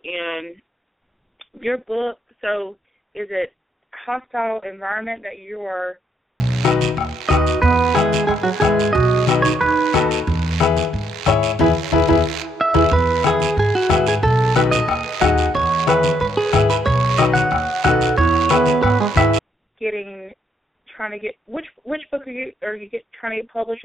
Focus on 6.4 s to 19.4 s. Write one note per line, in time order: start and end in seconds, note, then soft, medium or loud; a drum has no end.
6.40 6.84 B1 loud
6.64 6.87 D#4 medium
6.64 6.88 F#4 medium
6.64 6.88 B4 medium
6.64 bombo rim medium
6.64 high conga medium
6.64 short guiro medium
6.81 high conga medium
6.81 short guiro medium
6.97 7.10 D#2 medium
6.97 bombo rim medium
6.97 long guiro medium
7.29 7.56 D#2 medium
7.29 7.53 D#4 medium
7.29 7.53 F#4 medium
7.29 7.61 F#4 medium
7.29 7.53 B4 medium
7.29 7.61 D#5 medium
7.29 bombo low medium
7.29 bombo rim medium
7.29 high conga medium
7.29 short guiro medium
7.47 short guiro medium
7.62 8.16 E2 loud
7.62 7.93 B3 medium
7.62 7.96 B4 medium
7.62 bombo low medium
7.62 long guiro medium
7.95 8.26 G#3 medium
7.95 8.19 E4 medium
7.95 8.26 G#4 medium
7.95 8.19 G#4 medium
7.95 8.19 B4 medium
7.95 bombo rim medium
7.95 high conga medium
7.95 short guiro medium
8.13 high conga medium
8.13 short guiro medium
8.27 8.42 G#2 medium
8.27 8.35 G#3 medium
8.27 8.32 G#4 medium
8.27 bombo rim medium
8.27 long guiro medium
8.43 8.51 F#3 medium
8.43 8.48 F#4 medium
8.60 8.88 G#2 medium
8.60 8.92 G#3 medium
8.60 8.85 E4 medium
8.60 8.92 G#4 medium
8.60 8.85 G#4 medium
8.60 8.85 B4 medium
8.60 bombo low medium
8.60 bombo rim medium
8.60 high conga medium
8.60 short guiro medium
8.80 short guiro medium
8.93 9.48 B1 loud
8.93 9.25 F#4 medium
8.93 9.25 D#5 medium
8.93 bombo low medium
8.93 long guiro medium
9.27 9.51 D#4 medium
9.27 9.51 F#4 medium
9.27 9.52 B4 medium
9.27 bombo rim medium
9.27 high conga medium
9.27 short guiro medium
9.42 9.52 D#4 medium
9.42 9.47 C#5 medium
9.42 high conga medium
9.42 short guiro medium
9.60 9.74 D#2 medium
9.60 10.07 D#4 medium
9.60 10.07 B4 medium
9.60 long guiro medium
9.93 10.21 D#2 medium
9.93 10.17 D#4 medium
9.93 10.17 F#4 medium
9.93 10.17 A4 medium
9.93 bombo low medium
9.93 bombo rim medium
9.93 high conga medium
9.93 short guiro medium
10.11 short guiro medium
10.27 10.80 E2 loud
10.27 bombo low medium
10.27 long guiro medium
10.60 10.83 E4 medium
10.60 10.83 G#4 medium
10.60 10.84 B4 medium
10.60 bombo rim medium
10.60 high conga medium
10.60 short guiro medium
10.76 high conga medium
10.76 short guiro medium
10.93 11.06 G#2 medium
10.93 long guiro medium
11.26 11.53 G#2 medium
11.26 11.50 E4 medium
11.26 11.50 G#4 medium
11.26 11.50 C#5 medium
11.26 bombo low medium
11.26 bombo rim medium
11.26 high conga medium
11.26 short guiro medium
11.43 short guiro medium
11.59 11.72 E2 loud
11.59 11.70 E4 medium
11.59 11.68 E4 medium
11.59 11.70 G#4 medium
11.59 11.70 B4 medium
11.59 bombo low medium
11.59 high conga medium
11.59 long guiro loud
11.91 12.05 E2 medium
11.91 12.03 E4 medium
11.91 12.00 E4 medium
11.91 12.03 G#4 medium
11.91 12.03 B4 medium
11.91 bombo low medium
11.91 high conga medium
11.91 long guiro loud
12.08 12.21 E2 medium
12.08 12.16 E4 medium
12.08 12.19 E4 medium
12.08 12.19 G#4 medium
12.08 12.19 B4 medium
12.08 bombo low loud
12.08 high conga medium
12.08 long guiro loud
12.61 12.90 E5 medium
12.74 12.87 E2 medium
12.74 12.85 E4 loud
12.74 12.83 E4 medium
12.74 12.85 G#4 medium
12.74 12.85 B4 medium
12.74 bombo low medium
12.74 high conga medium
12.74 long guiro medium
12.91 13.44 E2 loud
12.91 13.23 B4 medium
12.91 bombo low medium
12.91 long guiro medium
13.24 13.47 E4 medium
13.24 13.47 G#4 medium
13.24 13.56 G#4 medium
13.24 13.48 B4 medium
13.24 bombo rim medium
13.24 high conga medium
13.24 short guiro medium
13.40 high conga medium
13.40 short guiro medium
13.57 13.70 G#2 medium
13.57 13.74 G#4 medium
13.57 long guiro medium
13.75 14.05 F#4 medium
13.89 14.16 G#2 medium
13.89 14.13 E4 medium
13.89 14.13 G#4 medium
13.89 14.13 B4 medium
13.89 bombo low medium
13.89 bombo rim medium
13.89 high conga medium
13.89 short guiro medium
14.07 14.13 G#4 medium
14.07 short guiro medium
14.23 14.76 B1 medium
14.23 14.56 A4 loud
14.23 bombo low medium
14.23 long guiro medium
14.55 14.79 D#4 medium
14.55 14.79 F#4 medium
14.55 14.79 B4 medium
14.55 14.61 B4 loud
14.55 bombo rim medium
14.55 high conga medium
14.55 short guiro medium
14.71 15.21 D#5 medium
14.71 low conga medium
14.71 short guiro medium
14.88 15.01 D#2 medium
14.88 bombo rim medium
14.88 long guiro medium
15.21 15.48 D#2 medium
15.21 15.44 D#4 medium
15.21 15.44 F#4 medium
15.21 15.45 G#4 medium
15.21 15.52 F#5 medium
15.21 bombo low medium
15.21 bombo rim medium
15.21 high conga medium
15.21 low conga medium
15.21 short guiro medium
15.38 short guiro medium
15.54 16.07 E2 loud
15.54 15.86 C#5 loud
15.54 bombo low medium
15.54 long guiro medium
15.87 16.10 E4 medium
15.87 16.10 G#4 medium
15.87 16.11 B4 medium
15.87 16.19 B4 loud
15.87 bombo rim medium
15.87 high conga medium
15.87 short guiro medium
16.03 high conga medium
16.03 short guiro medium
16.20 16.34 G#2 medium
16.20 16.26 B4 medium
16.20 long guiro medium
16.37 16.68 G#4 medium
16.53 16.80 G#2 medium
16.53 16.76 E4 medium
16.53 16.77 G#4 medium
16.53 16.77 B4 medium
16.53 bombo low medium
16.53 bombo rim medium
16.53 high conga medium
16.53 short guiro medium
16.70 16.75 B4 medium
16.70 short guiro medium
16.85 17.39 B1 loud
16.85 17.17 C#5 loud
16.85 bombo low medium
16.85 long guiro medium
17.18 17.42 D#4 medium
17.18 17.42 F#4 medium
17.18 17.42 B4 medium
17.18 17.23 D#5 loud
17.18 bombo rim medium
17.18 high conga medium
17.18 short guiro medium
17.33 17.83 F#5 medium
17.33 high conga medium
17.33 short guiro medium
17.51 17.65 D#2 medium
17.51 bombo rim medium
17.51 long guiro medium
17.84 18.11 B1 medium
17.84 18.08 D#4 medium
17.84 18.08 F#4 medium
17.84 18.16 A4 medium
17.84 18.09 B4 medium
17.84 18.15 F#5 medium
17.84 bombo low medium
17.84 bombo rim medium
17.84 high conga medium
17.84 low conga medium
17.84 short guiro medium
18.01 short guiro medium
18.16 18.70 E2 loud
18.16 18.49 E4 medium
18.16 18.52 C#5 medium
18.16 bombo low medium
18.16 long guiro medium
18.49 18.81 B3 medium
18.49 18.74 E4 medium
18.49 18.74 G#4 medium
18.49 18.81 B4 medium
18.49 18.75 B4 medium
18.49 bombo rim medium
18.49 high conga medium
18.49 short guiro medium
18.66 high conga medium
18.66 short guiro medium
18.83 18.97 G#2 medium
18.83 18.99 B3 medium
18.83 18.98 B4 loud
18.83 bombo rim medium
18.83 long guiro medium
19.00 19.07 G#3 medium
19.00 19.06 G#4 medium
19.16 19.39 G#2 medium
19.16 19.39 E4 medium
19.16 19.39 G#4 medium
19.16 19.39 B4 medium
19.16 19.39 E5 medium
19.16 bombo low medium
19.16 bombo rim medium
19.16 high conga medium
19.16 short guiro medium
19.33 short guiro medium